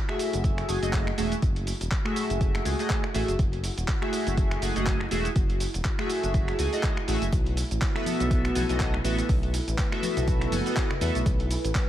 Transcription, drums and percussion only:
0.09 finger snap medium
0.19 open hi-hat loud
0.19 shaker medium
0.33 closed hi-hat medium
0.33 shaker soft
0.44 kick loud
0.44 closed hi-hat medium
0.44 shaker soft
0.58 finger snap medium
0.58 closed hi-hat soft
0.69 open hi-hat loud
0.69 shaker medium
0.83 closed hi-hat medium
0.83 shaker soft
0.93 kick loud
0.93 clap loud
0.93 closed hi-hat medium
0.93 shaker soft
1.07 finger snap medium
1.18 open hi-hat loud
1.18 shaker medium
1.32 closed hi-hat medium
1.32 shaker soft
1.42 kick loud
1.42 closed hi-hat medium
1.42 shaker soft
1.56 closed hi-hat soft
1.67 open hi-hat loud
1.67 shaker medium
1.81 closed hi-hat medium
1.81 shaker soft
1.91 kick loud
1.91 clap loud
1.91 closed hi-hat medium
1.91 shaker soft
2.06 finger snap medium
2.16 open hi-hat loud
2.16 shaker medium
2.30 closed hi-hat medium
2.30 shaker soft
2.41 kick loud
2.41 closed hi-hat medium
2.41 shaker soft
2.55 finger snap medium
2.55 closed hi-hat soft
2.65 open hi-hat loud
2.65 shaker medium
2.79 open hi-hat medium
2.79 shaker soft
2.90 kick loud
2.90 clap loud
2.90 closed hi-hat medium
2.90 shaker soft
3.04 finger snap medium
3.14 open hi-hat loud
3.14 shaker medium
3.28 closed hi-hat soft
3.28 shaker soft
3.39 kick loud
3.39 closed hi-hat medium
3.39 shaker soft
3.53 closed hi-hat soft
3.64 open hi-hat loud
3.64 shaker medium
3.78 closed hi-hat medium
3.78 shaker soft
3.88 kick loud
3.88 clap loud
3.88 closed hi-hat medium
3.88 shaker soft
4.02 finger snap medium
4.13 open hi-hat loud
4.13 shaker medium
4.27 closed hi-hat medium
4.27 shaker soft
4.37 kick loud
4.37 closed hi-hat medium
4.37 shaker soft
4.51 finger snap medium
4.51 closed hi-hat soft
4.62 open hi-hat loud
4.62 shaker medium
4.76 closed hi-hat soft
4.76 shaker soft
4.86 kick loud
4.86 clap loud
4.86 closed hi-hat medium
4.86 shaker soft
5.00 finger snap medium
5.11 open hi-hat loud
5.11 shaker medium
5.25 closed hi-hat medium
5.25 shaker soft
5.36 kick loud
5.36 closed hi-hat medium
5.36 shaker soft
5.50 closed hi-hat soft
5.60 open hi-hat loud
5.60 shaker medium
5.74 closed hi-hat soft
5.74 shaker soft
5.85 kick loud
5.85 clap loud
5.85 closed hi-hat medium
5.85 shaker soft
5.99 finger snap medium
6.10 open hi-hat loud
6.10 shaker medium
6.23 closed hi-hat soft
6.23 shaker soft
6.34 kick loud
6.34 closed hi-hat medium
6.34 shaker soft
6.48 finger snap medium
6.48 closed hi-hat soft
6.59 open hi-hat loud
6.59 shaker medium
6.73 open hi-hat medium
6.73 shaker soft
6.83 kick loud
6.83 clap loud
6.83 closed hi-hat medium
6.83 shaker soft
6.97 finger snap medium
7.08 open hi-hat loud
7.08 shaker medium
7.22 closed hi-hat soft
7.22 shaker soft
7.33 kick loud
7.33 closed hi-hat medium
7.33 shaker soft
7.46 closed hi-hat soft
7.57 closed hi-hat medium
7.57 open hi-hat loud
7.57 shaker medium
7.71 closed hi-hat soft
7.71 shaker soft
7.81 kick loud
7.81 snare loud
7.81 clap loud
7.81 closed hi-hat medium
7.81 shaker soft
7.96 finger snap medium
7.96 snare soft
8.06 closed hi-hat medium
8.06 open hi-hat loud
8.06 high conga medium
8.06 shaker medium
8.20 closed hi-hat soft
8.20 low conga medium
8.20 shaker soft
8.31 kick loud
8.31 closed hi-hat medium
8.31 shaker soft
8.45 finger snap medium
8.45 closed hi-hat soft
8.55 closed hi-hat medium
8.55 open hi-hat loud
8.55 high conga medium
8.55 shaker medium
8.69 snare medium
8.69 closed hi-hat soft
8.69 shaker soft
8.80 kick loud
8.80 snare loud
8.80 clap loud
8.80 closed hi-hat medium
8.80 shaker soft
8.94 finger snap medium
8.94 low conga medium
9.05 closed hi-hat medium
9.05 open hi-hat loud
9.05 shaker medium
9.19 snare medium
9.19 closed hi-hat medium
9.19 shaker soft
9.29 kick loud
9.29 closed hi-hat medium
9.29 open hi-hat medium
9.29 shaker soft
9.43 closed hi-hat soft
9.54 closed hi-hat medium
9.54 open hi-hat loud
9.54 shaker medium
9.68 closed hi-hat medium
9.68 shaker soft
9.78 kick loud
9.78 snare loud
9.78 clap loud
9.78 closed hi-hat medium
9.78 shaker soft
9.92 finger snap medium
10.02 closed hi-hat medium
10.02 open hi-hat medium
10.02 high conga medium
10.02 shaker medium
10.16 snare soft
10.16 closed hi-hat medium
10.16 low conga medium
10.16 shaker soft
10.28 kick loud
10.28 closed hi-hat medium
10.28 shaker soft
10.41 finger snap medium
10.41 closed hi-hat soft
10.52 closed hi-hat medium
10.52 open hi-hat loud
10.52 high conga medium
10.52 shaker medium
10.66 snare medium
10.66 open hi-hat medium
10.66 shaker soft
10.76 kick loud
10.76 snare loud
10.76 clap loud
10.76 closed hi-hat medium
10.76 shaker soft
10.91 finger snap medium
10.91 low conga medium
11.01 closed hi-hat medium
11.01 open hi-hat loud
11.01 shaker medium
11.15 closed hi-hat medium
11.15 shaker soft
11.26 kick loud
11.26 closed hi-hat medium
11.26 shaker soft
11.40 closed hi-hat soft
11.51 closed hi-hat medium
11.51 open hi-hat loud
11.51 shaker medium
11.64 closed hi-hat medium
11.64 shaker soft
11.75 kick loud
11.75 snare loud
11.75 clap loud
11.75 closed hi-hat medium
11.75 shaker soft

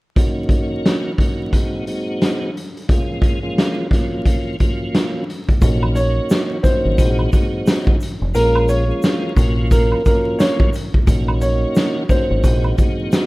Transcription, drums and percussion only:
0.16 kick loud
0.16 closed hi-hat medium
0.49 kick loud
0.49 closed hi-hat medium
0.86 snare loud
0.86 closed hi-hat medium
1.18 kick medium
1.18 closed hi-hat medium
1.53 kick medium
1.53 closed hi-hat medium
1.87 closed hi-hat medium
2.22 snare loud
2.22 closed hi-hat medium
2.57 closed hi-hat medium
2.77 closed hi-hat soft
2.89 kick loud
2.89 closed hi-hat medium
3.22 kick loud
3.22 closed hi-hat medium
3.58 snare loud
3.58 closed hi-hat medium
3.91 kick medium
3.91 snare soft
3.91 closed hi-hat medium
4.25 kick medium
4.25 closed hi-hat medium
4.60 kick medium
4.60 closed hi-hat medium
4.95 snare loud
4.95 closed hi-hat medium
5.30 closed hi-hat medium
5.49 kick medium
5.49 closed hi-hat soft
5.62 kick loud
5.62 closed hi-hat medium
5.62 shaker medium
5.83 high woodblock medium
5.96 closed hi-hat medium
5.96 shaker medium
6.30 snare loud
6.30 closed hi-hat medium
6.30 shaker medium
6.64 kick medium
6.64 closed hi-hat medium
6.64 shaker soft
6.98 kick medium
6.98 closed hi-hat loud
6.98 shaker medium
7.19 high woodblock medium
7.33 kick medium
7.33 closed hi-hat medium
7.33 shaker soft
7.67 snare loud
7.67 closed hi-hat medium
7.67 shaker medium
7.87 kick loud
8.01 closed hi-hat medium
8.01 shaker medium
8.35 closed hi-hat medium
8.35 shaker medium
8.55 high woodblock medium
8.69 closed hi-hat medium
8.69 shaker medium
9.03 snare loud
9.03 closed hi-hat medium
9.03 shaker medium
9.37 kick medium
9.37 closed hi-hat medium
9.37 shaker soft
9.71 kick medium
9.71 closed hi-hat loud
9.71 shaker medium
9.92 high woodblock medium
10.06 kick medium
10.06 closed hi-hat medium
10.06 shaker soft
10.40 snare loud
10.40 closed hi-hat medium
10.40 shaker medium
10.60 kick loud
10.73 closed hi-hat medium
10.73 shaker medium
10.94 kick medium
11.07 kick loud
11.07 closed hi-hat medium
11.07 shaker medium
11.28 high woodblock medium
11.41 closed hi-hat medium
11.41 shaker medium
11.75 snare loud
11.75 closed hi-hat medium
11.75 shaker medium
12.09 kick medium
12.09 closed hi-hat medium
12.09 shaker soft
12.44 kick medium
12.44 closed hi-hat loud
12.44 shaker medium
12.64 high woodblock medium
12.78 kick medium
12.78 closed hi-hat medium
12.78 shaker soft
13.12 snare loud
13.12 closed hi-hat medium
13.12 shaker medium

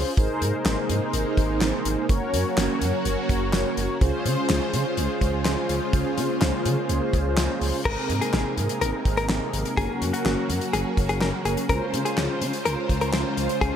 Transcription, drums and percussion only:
0.17 kick loud
0.17 closed hi-hat medium
0.42 closed hi-hat medium
0.65 snare loud
0.65 clap medium
0.65 closed hi-hat medium
0.90 closed hi-hat medium
1.13 closed hi-hat medium
1.37 kick loud
1.37 closed hi-hat medium
1.61 snare loud
1.61 clap medium
1.61 closed hi-hat medium
1.85 closed hi-hat medium
2.09 kick loud
2.09 closed hi-hat medium
2.34 closed hi-hat medium
2.57 snare loud
2.57 clap medium
2.57 closed hi-hat medium
2.81 closed hi-hat medium
3.05 closed hi-hat medium
3.29 kick loud
3.29 closed hi-hat medium
3.53 snare loud
3.53 clap medium
3.53 closed hi-hat medium
3.77 closed hi-hat medium
4.01 kick loud
4.01 closed hi-hat medium
4.26 closed hi-hat medium
4.49 snare loud
4.49 clap medium
4.49 closed hi-hat medium
4.74 closed hi-hat medium
4.97 closed hi-hat medium
5.21 kick loud
5.21 closed hi-hat medium
5.45 snare loud
5.45 clap medium
5.45 closed hi-hat medium
5.69 closed hi-hat medium
5.93 kick loud
5.93 closed hi-hat medium
6.18 closed hi-hat medium
6.41 snare loud
6.41 clap medium
6.41 closed hi-hat medium
6.65 closed hi-hat medium
6.89 closed hi-hat medium
7.13 kick loud
7.13 closed hi-hat medium
7.37 snare loud
7.37 clap medium
7.37 closed hi-hat medium
7.61 open hi-hat medium
7.85 kick loud
7.85 crash loud
8.10 closed hi-hat medium
8.22 closed hi-hat medium
8.34 snare loud
8.34 clap medium
8.57 closed hi-hat medium
8.69 closed hi-hat medium
8.81 closed hi-hat medium
9.05 kick loud
9.05 closed hi-hat medium
9.17 closed hi-hat soft
9.29 snare loud
9.29 clap medium
9.53 closed hi-hat medium
9.65 closed hi-hat medium
9.77 kick loud
9.77 closed hi-hat medium
10.02 closed hi-hat medium
10.14 closed hi-hat medium
10.26 snare loud
10.26 clap medium
10.50 closed hi-hat medium
10.61 closed hi-hat medium
10.73 closed hi-hat medium
10.97 kick medium
10.97 closed hi-hat medium
11.09 closed hi-hat medium
11.21 snare loud
11.21 clap medium
11.45 closed hi-hat medium
11.57 closed hi-hat medium
11.69 kick loud
11.69 closed hi-hat medium
11.94 closed hi-hat medium
12.06 closed hi-hat medium
12.18 snare loud
12.18 clap loud
12.42 closed hi-hat medium
12.53 closed hi-hat medium
12.65 closed hi-hat medium
12.89 kick medium
12.89 closed hi-hat medium
13.01 closed hi-hat soft
13.13 snare loud
13.13 clap medium
13.37 closed hi-hat medium
13.49 closed hi-hat medium
13.61 kick loud
13.61 closed hi-hat medium

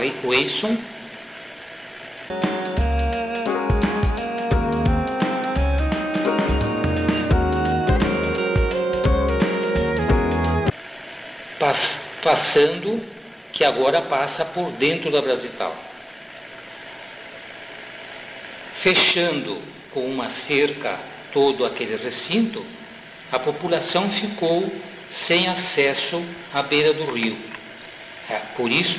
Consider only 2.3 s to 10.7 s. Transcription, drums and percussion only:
2.42 snare loud
2.42 closed hi-hat medium
2.65 closed hi-hat soft
2.77 closed hi-hat medium
2.99 closed hi-hat soft
3.13 closed hi-hat medium
3.35 closed hi-hat soft
3.46 closed hi-hat medium
3.70 kick medium
3.70 closed hi-hat soft
3.82 snare medium
3.82 closed hi-hat medium
4.03 kick medium
4.03 closed hi-hat soft
4.17 closed hi-hat medium
4.38 closed hi-hat soft
4.51 kick medium
4.51 closed hi-hat medium
4.73 closed hi-hat soft
4.85 kick medium
4.85 closed hi-hat medium
5.07 closed hi-hat soft
5.20 snare loud
5.20 closed hi-hat medium
5.44 closed hi-hat soft
5.55 closed hi-hat medium
5.78 closed hi-hat medium
5.92 snare medium
5.92 closed hi-hat medium
6.14 snare soft
6.14 closed hi-hat medium
6.25 closed hi-hat medium
6.39 snare medium
6.49 closed hi-hat soft
6.61 closed hi-hat medium
6.61 mid tom medium
6.84 closed hi-hat soft
6.84 floor tom medium
6.97 closed hi-hat medium
7.09 snare medium
7.17 closed hi-hat soft
7.31 kick loud
7.31 closed hi-hat medium
7.52 closed hi-hat soft
7.65 closed hi-hat medium
7.87 kick medium
7.87 closed hi-hat soft
8.00 snare loud
8.00 closed hi-hat medium
8.23 closed hi-hat medium
8.35 closed hi-hat medium
8.56 kick medium
8.56 closed hi-hat medium
8.71 closed hi-hat medium
8.93 closed hi-hat medium
9.04 kick medium
9.04 closed hi-hat medium
9.28 closed hi-hat soft
9.40 snare loud
9.40 closed hi-hat medium
9.63 closed hi-hat medium
9.76 closed hi-hat medium
9.97 closed hi-hat medium
10.10 kick loud
10.10 closed hi-hat medium
10.31 closed hi-hat medium
10.44 closed hi-hat medium
10.67 closed hi-hat medium

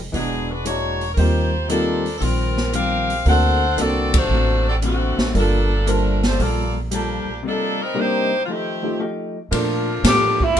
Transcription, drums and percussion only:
0.14 kick soft
0.14 open hi-hat soft
0.66 closed hi-hat medium
1.01 open hi-hat soft
1.17 kick soft
1.17 open hi-hat soft
1.70 closed hi-hat medium
2.06 open hi-hat soft
2.22 kick soft
2.22 open hi-hat soft
2.57 snare soft
2.73 closed hi-hat medium
3.10 open hi-hat soft
3.26 kick soft
3.26 open hi-hat soft
3.78 closed hi-hat medium
4.14 kick medium
4.14 ride medium
4.82 closed hi-hat medium
5.19 snare medium
5.35 kick soft
5.35 open hi-hat soft
5.87 closed hi-hat medium
6.23 snare medium
6.23 open hi-hat soft
6.40 kick soft
6.40 open hi-hat soft
6.91 closed hi-hat medium
9.52 kick soft
9.52 ride medium
10.04 kick soft
10.04 snare medium
10.04 hi-hat pedal medium
10.04 ride medium
10.40 kick medium
10.57 ride medium

